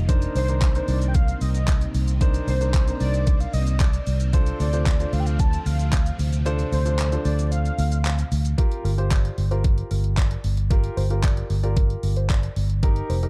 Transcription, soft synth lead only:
0.36 C5
0.89 D5
1.08 G5
1.15 F5
1.42 D#5
2.48 C5
3.00 D5
3.40 F5
3.54 D#5
3.80 D5
4.61 D5
5.13 F5
5.20 G5
5.26 F5
5.40 A5
5.66 F5
6.72 C5
7.25 D5
7.52 F5

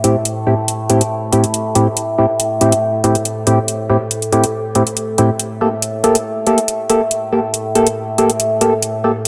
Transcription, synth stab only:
0.04 A2 C4 E4 G4
0.47 A2 C4 E4 G4
0.90 A2 C4 E4 G4
1.32 A2 C4 E4 G4
1.75 A2 C4 E4 G4
2.18 A2 C4 E4 G4
2.61 A2 C4 E4 G4
3.04 A2 C4 E4 G4
3.47 A2 C4 E4 G4
3.90 A2 C4 E4 G4
4.33 A2 C4 E4 G4
4.75 A2 C4 E4 G4
5.18 A2 C4 E4 G4
5.61 A#3 G4 A4
6.04 A#3 G4 A4
6.47 A#3 G4 A4
6.90 A#3 G4 A4
7.32 A#3 G4 A4
7.75 A#3 G4 A4
8.18 A#3 G4 A4
8.61 A#3 G4 A4
9.04 A#3 G4 A4

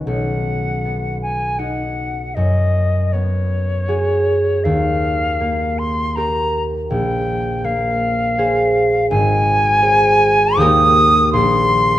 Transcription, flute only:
0.06 F#5
1.22 G#5
1.59 F#5
2.35 D#5
3.13 C#5
4.64 F5
5.79 C6
6.16 A#5
6.90 G5
7.65 F5
9.10 G#5
10.58 D#6
11.33 C6

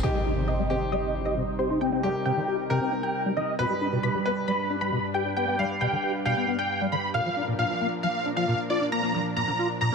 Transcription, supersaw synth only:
0.03 D#5
0.48 D#5
0.92 D#5
1.26 D#5
1.59 C5
1.81 G5
2.26 G5
2.70 G5
3.03 G5
3.37 D#5
3.59 B5
4.03 B5
4.48 B5
4.81 B5
5.14 G5
5.37 G5
5.81 G5
6.26 G5
6.59 G5
6.92 B5
7.15 F5
7.59 F5
8.03 F5
8.37 F5
8.70 D5
8.92 A#5
9.36 A#5
9.81 A#5

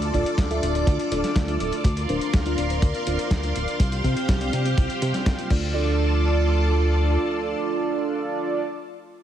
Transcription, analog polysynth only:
Already playing: D4 F4 A4 E5
0.14 D4 F4 A4 D5
0.51 D4 F4 A4 E5
0.75 D4 F4 A4 D5
1.12 D4 F4 A4 D5
1.48 D4 F4 A4 E5
2.09 D4 F4 A#4 C5
2.46 D4 F4 A#4 D5
2.70 D4 A#4 C5
3.07 D4 F4 A#4 C5
3.43 D4 F4 A#4 D5
4.04 C4 F4 G4 C5
4.41 C4 F4 G4 D5
4.65 C4 F4 G4 C5
5.14 C4 F4 G4 D5
5.38 C4 F4 G4 A#4
5.51 D4 F4 A4 D5

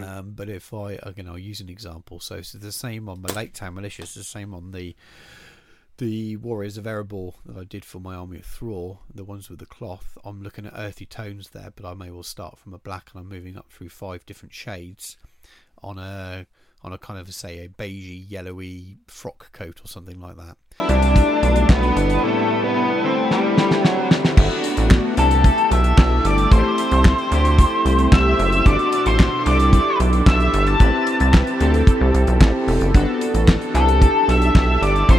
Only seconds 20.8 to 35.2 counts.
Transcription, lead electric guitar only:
20.90 D4
21.70 B3
22.24 A3
22.64 B3
23.04 C4
23.32 G3
23.84 F#3
25.19 A4
25.73 E5
26.26 D5
26.53 C5
28.13 E5
28.66 D5
29.07 C5
29.47 D5
30.27 E5
30.67 A5
33.76 A4
34.29 E5
34.83 D5
35.10 C5

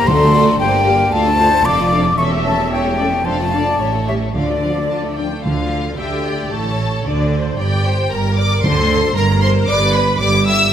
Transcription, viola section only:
0.07 A4
0.60 C5
0.86 A#4
1.13 A4
1.39 C5
1.66 D5
2.18 E5
2.72 C#5
2.99 D5
3.25 C5
3.53 D5
3.79 C#5
4.07 C#5
4.36 D5
5.99 E5
6.26 D5
6.53 C#5
7.06 D5
7.33 C5
7.59 D5
7.85 C5
8.12 A#4
8.64 A4
8.91 A4
9.17 A#4
9.69 B4
10.21 G4

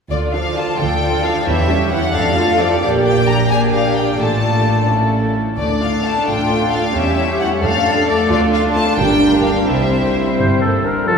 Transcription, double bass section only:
0.10 D2
0.79 D2
1.47 E2
2.15 F2
2.82 A#1
4.19 A1
5.59 D2
6.27 A1
6.94 E2
7.63 F2
8.30 D2
8.99 G1
9.68 C2
10.39 G1

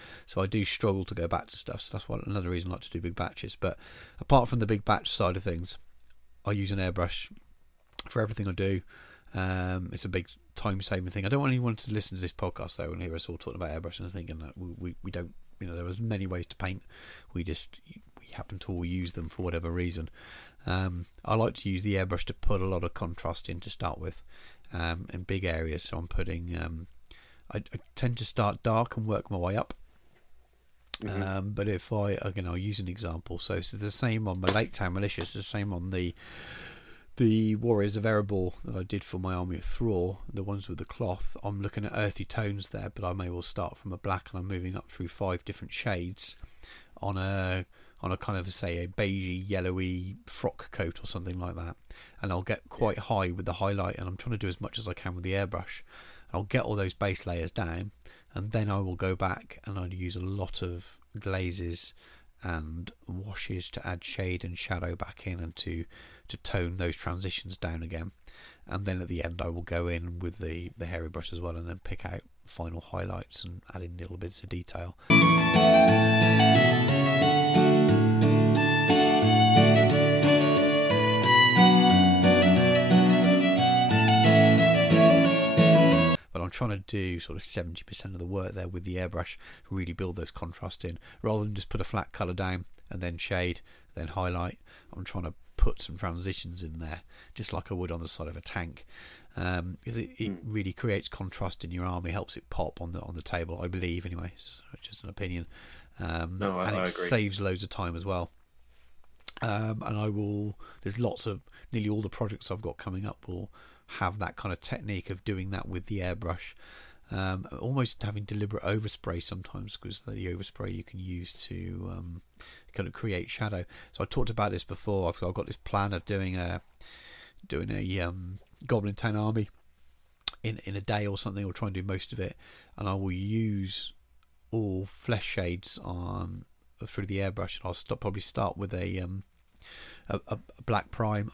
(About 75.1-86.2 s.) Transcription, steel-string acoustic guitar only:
Already playing: C#4 E4
75.21 E2
75.54 E3 A3 C#4 E4
75.88 A2
76.21 E3 A3 C#4 E4
76.55 B2
76.88 C#3
77.21 D3
77.54 D3 A3 D4 F#4
77.88 A2
78.21 D3 A3 D4 F#4
78.55 D3
78.88 D3 A3 D4 F#4
79.22 A2
79.55 D3 A3 D4 F#4
79.73 D4 F#4
79.90 D3
80.22 D3 A3 D4 F#4
80.57 D3
80.90 A2
81.23 B2
81.56 F#3 B3 D4 F#4
81.90 F#2
82.23 F#3 B3 D4 F#4
82.40 D4 F#4
82.56 B2
82.90 F#3 B3 D4 F#4
83.24 F#2
83.58 B2
83.91 A2
84.24 E3 A3 C#4 E4
84.58 E2
84.90 E3 A3 C#4 E4
85.08 C#4 E4
85.24 A2
85.57 E3 A3 C#4 E4
85.75 C#4 E4
85.91 E2

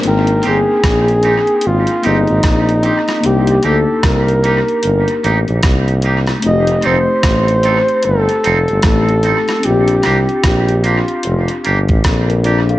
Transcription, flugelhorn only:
0.08 A#4
0.48 G#4
1.67 F4
2.06 D#4
3.26 G4
3.50 G4
3.65 A4
4.06 A#4
6.47 D#5
6.86 C5
8.05 A4
8.85 A4
9.65 G4
10.46 G4
10.86 F4

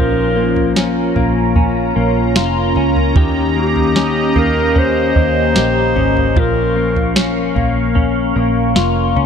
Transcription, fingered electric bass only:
Already playing: A#1
1.16 A#1
1.96 A#1
2.36 F1
2.76 C#2
3.16 D#2
4.36 D#2
5.16 D#2
5.56 A#1
5.96 G#1
6.36 A#1
7.56 A#1
8.36 A#1
8.76 F1
9.17 C#2

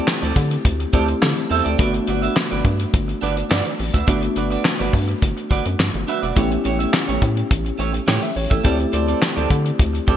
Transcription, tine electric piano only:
Already playing: A3 C4 E4 G4
0.93 A3 C4 E4 G4
1.78 A3 B3 D4 F#4
4.07 A3 B3 D4 F#4
6.36 B3 C#4 E4 G4
8.08 G5
8.23 E5
8.36 C#5
8.51 A4
8.64 A3 C4 E4 G4

